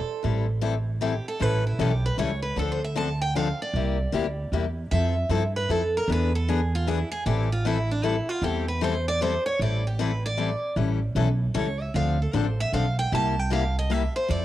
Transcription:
Already playing: A4
0.23 A1 E3 G3 C4 E4 A4
0.62 E3 G3 C4 E4 A4
1.01 E3 G3 C4 E4 G4 A4
1.28 A4
1.40 A1 E3 G3 C#4 E4 A4 B4
1.67 E4
1.79 B1 E3 G3 C#4 E4 G4 A4
2.06 B4
2.18 C#2 E3 G3 C#4 E4 A4 C#5
2.43 B4
2.56 D2 D3 F3 C4 D4 A4
2.72 C5
2.84 E5
2.96 D3 F3 C4 D4 A4 A5
3.21 G5
3.35 D3 F3 C4 D4 A4 F5
3.62 D5
3.73 C2 C3 G3 A#3 E4 G4
4.12 D2 C3 G3 A#3 E4 G4
4.52 E2 C3 G3 A#3 E4 G4
4.91 F2 F3 C4 E4 A4 E5
5.29 G2 F3 C4 E4 A4
5.56 B4
5.69 F2 F3 C4 E4 A4
5.97 A#4
6.08 E2 E3 B3 D4 G#4
6.12 B4
6.35 A4
6.49 E3 B3 D4 G#4
6.75 F4
6.87 E3 B3 D4 E4 G#4
7.12 G#4
7.26 A1 E3 G3 C4 E4 G4 A4
7.52 F4
7.65 E3 G3 C4 E4 A4
7.91 D4
8.03 E3 G3 C4 E4 A4
8.29 F4
8.42 E2 E3 G3 C4 E4 G4 A4
8.68 B4
8.81 E3 G3 C4 E4 A4 C5
9.08 D5
9.21 E3 G3 C4 E4 A4 C5
9.46 C#5
9.59 A1 E3 G3 C4 E4 A4 D5
9.87 G4
9.99 E3 G3 C4 E4 A4 B4
10.26 D5
10.37 E3 G3 C4 E4 A4
10.76 A1 E3 G3 C#4 E4 A4
11.15 B1 E3 G3 C#4 E4 A4
11.54 C#2 E3 G3 C#4 E4 A4 C#5
11.81 E5
11.94 D2 D3 F3 C4 D4 A4 F5
12.22 A4
12.33 A1 D3 F3 C4 D4 A4 C5
12.60 E5
12.72 B1 D3 F3 C4 D4 A4 F5
12.99 G5
13.12 C2 C3 G3 A#3 E4 G4 A5
13.39 G5
13.50 C3 G3 A#3 E4 G4 F5
13.79 D#5
13.90 C3 G3 A#3 E4 G4 E5
14.16 C5
14.29 F2 F3 C4 E4 A4 D5

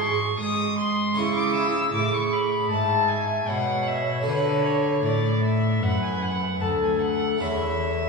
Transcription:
Already playing: G#2 D#4 F#4 G#4
0.02 C#6
0.39 G#3 D#6
0.79 C6
1.13 C#4 E4 G#4
1.17 C#3 E4 C#6
1.36 D6
1.56 E6
1.94 A2 G#4 D6
2.14 C#6
2.33 B5
2.70 G#2 E5 A5
3.09 G#5
3.48 B2 C#5 F#5
3.87 E5
4.21 A3 F#4
4.26 D3 B4
4.65 C#5
5.03 A2 D5
5.43 E5
5.81 F#2 B4 F#5
6.02 G#5
6.22 F#5
6.61 D2 A4 A5
6.82 G#5
7.02 F#5
7.37 A3 C#4 E4 C#5 E5
7.42 E2

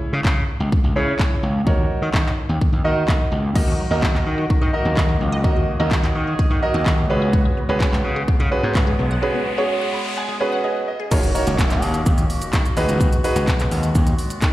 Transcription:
Already playing: C#4 E4 G#4 C#5
0.13 C#3
0.25 C#3, kick, clap
0.60 C#2
0.72 kick
0.84 C#2
0.96 C#3 C#4 E4 G#4 C#5
1.19 kick, clap
1.43 C#2
1.67 D#2 D#4 F#4 A#4 C#5, kick
2.02 D#3
2.14 D#3, kick, clap
2.26 clap
2.49 D#2
2.61 kick
2.73 D#2
2.84 D#3 D#4 F#4 A#4 D#5
3.08 kick, clap
3.32 C#2
3.55 D#2 D#3 F#3 A#3 D#4 F#4 A#4 D#5, kick, crash
3.67 F#4
3.79 F#3
3.91 D#2 D#4 F#4 A#4 D#5
4.03 F#4, kick, clap
4.14 D#2, clap
4.26 D#3
4.38 F#4
4.50 F#3, muted slap bass stroke, kick
4.61 D#3 D#5
4.73 D#4 F#4 A#4 D#5
4.85 D#2 F#3
4.97 D#2 D#5, kick, clap
5.09 F#4
5.21 C#2 F#3
5.32 D#5
5.44 D#2 D#4 F#4 G#4 A#4 D#5, kick
5.56 F#3
5.79 D#2 D#4 F#4 A#4 D#5
5.91 kick, clap
6.03 D#2 D#5, clap
6.15 D#3
6.39 D#5, muted slap bass stroke, kick
6.50 D#3 F#4
6.62 F#3 D#4 F#4 A#4 D#5
6.74 D#2 D#5
6.86 D#2 F#4, kick, clap
7.10 C#2 C#3 G#3 B3 C#4 F#4 G#4 B4
7.22 G#4
7.33 F#5, kick, riser
7.45 G#4
7.57 B3
7.69 C#2 C#4 F#4 G#4 B4
7.80 G#4, kick, clap
7.92 C#2, clap
8.04 C#3
8.16 G#4
8.28 B3, muted slap bass stroke, kick
8.40 C#3 F#5
8.51 C#4 F#4 G#4 B4
8.63 G#2 B3
8.75 C#2 F#5, kick, clap
8.87 G#4
8.99 B1 B3 G#4
9.11 F#5
9.22 C#4 F#4 G#4 B4
9.34 B3
9.58 C#4 F#4 G#4 C#5
9.81 F#5
9.93 B5
10.17 F#5 G#5
10.29 G#4
10.40 B3 C#4 F#4 G#4 B4
10.52 F#5
10.64 G#4 D#5
10.88 D#5
11.00 G#4
11.11 D#2 D#3 F#3 A#3 C#4 D#4 F#4 A#4 C#5, kick, crash, impact, shaker
11.23 closed hi-hat, shaker
11.35 D#4 F#4 A#4 C#5, open hi-hat, shaker
11.47 C#2, closed hi-hat, shaker
11.59 A#1, kick, clap, shaker
11.70 clap, closed hi-hat, shaker
11.82 D#2, open hi-hat, shaker
11.94 closed hi-hat, shaker
12.06 D#2, kick, shaker
12.18 closed hi-hat, shaker
12.30 open hi-hat, shaker
12.42 closed hi-hat, shaker
12.53 D#3, kick, clap, shaker
12.65 closed hi-hat, shaker
12.77 D#2 D#3 G#3 B3 D#4 F#4 G#4 B4, open hi-hat, shaker
12.89 C#2, closed hi-hat, shaker
13.00 D#2, kick, shaker
13.12 closed hi-hat, shaker
13.24 D#4 F#4 G#4 B4, open hi-hat, shaker
13.36 C#2, closed hi-hat, shaker
13.48 B1, kick, clap, shaker
13.60 clap, closed hi-hat, shaker
13.71 D#2, open hi-hat, shaker
13.83 closed hi-hat, shaker
13.95 D#2, kick, shaker
14.07 closed hi-hat, shaker
14.19 open hi-hat, shaker
14.30 closed hi-hat, shaker
14.42 D#3, kick, clap, shaker

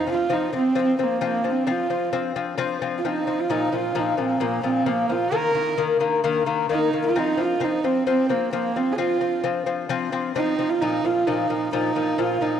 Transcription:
0.07 F3 C4
0.11 F4
0.29 F3 C4 D#4
0.52 F3 C4
0.75 F3 C4
0.82 C4
0.96 F3 C4
1.03 A#3
1.21 F3 C4
1.26 A#3
1.44 F3 C4
1.50 C4
1.67 F3 C4
1.71 F4
1.90 F3 C4
2.13 F3 C4
2.36 F3 C4
2.58 F3 C4
2.82 F3 C4
2.98 F4
3.05 F3 C4 D#4
3.27 F3 C4
3.40 F4
3.50 A#2 F3 D#4
3.72 A#2 F3 F4
3.95 A#2 F3
4.00 D#4
4.17 A#2 F3 C4
4.40 A#2 F3 A#3
4.63 A#2 F3 C4
4.86 A#2 F3 A#3
5.09 A#2 F3 F4
5.32 D#3 A#3 A#4
5.55 D#3 A#3
5.78 D#3 A#3
6.00 D#3 A#3
6.24 D#3 A#3
6.46 D#3 A#3
6.69 D#3 A#3 D#4
6.93 D#3 A#3
7.06 F4
7.16 F3 C4 D#4
7.37 F3 C4 F4
7.60 F3 C4
7.64 D#4
7.84 F3 C4
8.07 F3 C4
8.29 F3 A#3 C4
8.53 F3 A#3 C4
8.76 F3 C4
8.92 G#4
8.96 F3 C4 F4
9.21 F3 C4
9.44 F3 C4
9.66 F3 C4
9.89 F3 C4
10.12 F3 C4
10.36 F3 C4 D#4
10.59 F3 C4
10.70 F4
10.81 A#2 F3 D#4
11.04 A#2 F3 F4
11.27 A#2 F3 D#4
11.50 A#2 F3
11.73 A#2 F3 D#4
11.96 A#2 F3
12.18 A#2 F3 F4
12.41 A#2 F3 D#4

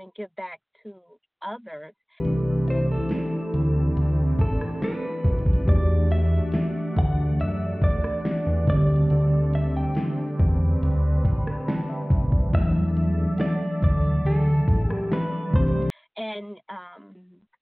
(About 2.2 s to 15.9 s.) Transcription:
Already playing: E3 A3 C4 D4 E4 G4 A4 B4 D5
2.25 C2, closed hi-hat
2.68 C5 E5, closed hi-hat
2.92 A4
3.09 snare, closed hi-hat
3.54 D2 D4, closed hi-hat
3.96 D2, closed hi-hat
4.39 A1 A4 A5, kick, closed hi-hat
4.61 cross-stick
4.82 B4, snare, closed hi-hat
5.24 B1, kick, closed hi-hat
5.39 closed hi-hat
5.46 kick
5.53 closed hi-hat
5.65 E2 E3 A3 G4 F#5, kick, closed hi-hat
5.69 D4 F#4 D5
6.11 E5, closed hi-hat
6.52 snare, closed hi-hat
6.96 D2 F#5, kick, closed hi-hat
7.40 F#2 E5, closed hi-hat
7.82 D2 D5, kick, closed hi-hat
8.04 cross-stick
8.25 snare, closed hi-hat
8.47 E2
8.65 D2 D3 G3 A3 C4 A4, kick, closed hi-hat
8.70 C4 G4 D5
8.82 closed hi-hat
8.96 closed hi-hat
9.10 D2, closed hi-hat
9.53 E5, closed hi-hat
9.77 G5
9.95 snare, closed hi-hat
10.40 E2 B4, kick, closed hi-hat
10.82 D2, closed hi-hat
11.25 A1 G5, kick, closed hi-hat
11.47 cross-stick
11.51 B5
11.68 A5, snare, closed hi-hat
11.89 E5
12.10 B1, kick, closed hi-hat
12.32 kick
12.50 E2 E3 G3 A3 A4 D5 E5 A5, kick, closed hi-hat
12.55 F#3 D4 E5
12.97 closed hi-hat
13.38 D5 F#5, snare, closed hi-hat
13.82 D2 D5, kick, closed hi-hat
14.25 D2 A4, closed hi-hat
14.68 A1, kick, closed hi-hat
14.90 G4, cross-stick
15.12 B4, snare, closed hi-hat
15.51 C2 E3 A3 C4 A4 E5 C6, kick, closed hi-hat
15.56 D4 G4 C5
15.68 closed hi-hat
15.82 closed hi-hat

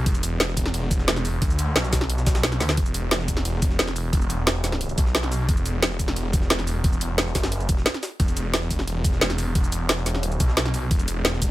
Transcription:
0.06 E1, kick, closed hi-hat, ride
0.15 ride, shaker
0.23 closed hi-hat, ride, shaker
0.40 snare, closed hi-hat, ride
0.48 snare
0.57 kick, closed hi-hat, ride, shaker
0.65 snare
0.74 closed hi-hat, ride
0.91 kick, closed hi-hat, ride, shaker
0.99 snare
1.08 snare, closed hi-hat, ride
1.16 snare, shaker
1.25 open hi-hat, ride, shaker
1.42 D2, kick, closed hi-hat, ride
1.50 shaker
1.59 closed hi-hat, ride, shaker
1.76 B1, snare, closed hi-hat, ride
1.84 snare, shaker
1.93 kick, snare, closed hi-hat, ride, shaker
2.01 snare
2.10 closed hi-hat, ride
2.18 snare, shaker
2.27 kick, snare, closed hi-hat, ride, shaker
2.35 snare, ride
2.43 snare, closed hi-hat, ride
2.52 snare, shaker
2.60 D2, snare, open hi-hat, ride, shaker
2.69 snare, ride
2.77 E1, kick, closed hi-hat, ride
2.86 ride, shaker
2.94 closed hi-hat, ride, shaker
3.11 snare, closed hi-hat, ride
3.20 snare
3.28 kick, closed hi-hat, ride, shaker
3.37 snare
3.45 closed hi-hat, ride
3.62 kick, closed hi-hat, ride, shaker
3.71 snare
3.79 snare, closed hi-hat, ride
3.88 snare, shaker
3.96 open hi-hat, ride, shaker
4.13 E1, kick, closed hi-hat, ride
4.21 shaker
4.30 closed hi-hat, ride, shaker
4.47 snare, closed hi-hat, ride
4.55 snare
4.64 snare, closed hi-hat, ride, shaker
4.72 snare
4.81 closed hi-hat, ride
4.89 ride, shaker
4.98 B1, kick, closed hi-hat, ride, shaker
5.06 snare
5.15 snare, closed hi-hat, ride
5.23 snare, shaker
5.32 open hi-hat, ride, shaker
5.49 E1, kick, closed hi-hat, ride
5.57 ride, shaker
5.66 closed hi-hat, ride, shaker
5.82 snare, closed hi-hat, ride
5.91 snare
5.99 kick, closed hi-hat, ride, shaker
6.08 snare
6.16 closed hi-hat, ride
6.33 kick, closed hi-hat, ride, shaker
6.42 snare
6.50 snare, closed hi-hat, ride
6.59 snare, shaker
6.67 open hi-hat, ride, shaker
6.84 E1, kick, closed hi-hat, ride
6.93 shaker
7.01 closed hi-hat, ride, shaker
7.18 snare, closed hi-hat, ride
7.27 snare
7.35 F#1, kick, snare, closed hi-hat, ride, shaker
7.43 snare, ride
7.52 closed hi-hat, ride
7.60 ride, shaker
7.69 E1, kick, closed hi-hat, ride, shaker
7.77 snare
7.86 snare, closed hi-hat, ride
7.94 snare, shaker
8.03 snare, open hi-hat, ride, shaker
8.20 E1, kick, closed hi-hat, ride
8.28 ride, shaker
8.37 closed hi-hat, ride, shaker
8.54 snare, closed hi-hat, ride
8.62 snare
8.71 kick, closed hi-hat, ride, shaker
8.79 snare
8.88 closed hi-hat, ride
9.04 kick, closed hi-hat, ride, shaker
9.13 snare
9.21 snare, closed hi-hat, ride
9.30 snare, shaker
9.38 open hi-hat, ride, shaker
9.55 E1, kick, closed hi-hat, ride
9.64 shaker
9.72 closed hi-hat, ride, shaker
9.89 snare, closed hi-hat, ride
9.98 snare
10.06 snare, closed hi-hat, ride, shaker
10.14 D#1, snare
10.23 closed hi-hat, ride
10.32 ride, shaker
10.40 B1, kick, closed hi-hat, ride, shaker
10.49 snare
10.57 snare, closed hi-hat, ride
10.65 snare, shaker
10.74 open hi-hat, ride, shaker
10.91 E1, kick, closed hi-hat, ride
10.99 ride, shaker
11.08 closed hi-hat, ride, shaker
11.25 snare, closed hi-hat, ride
11.33 snare
11.42 kick, closed hi-hat, ride, shaker

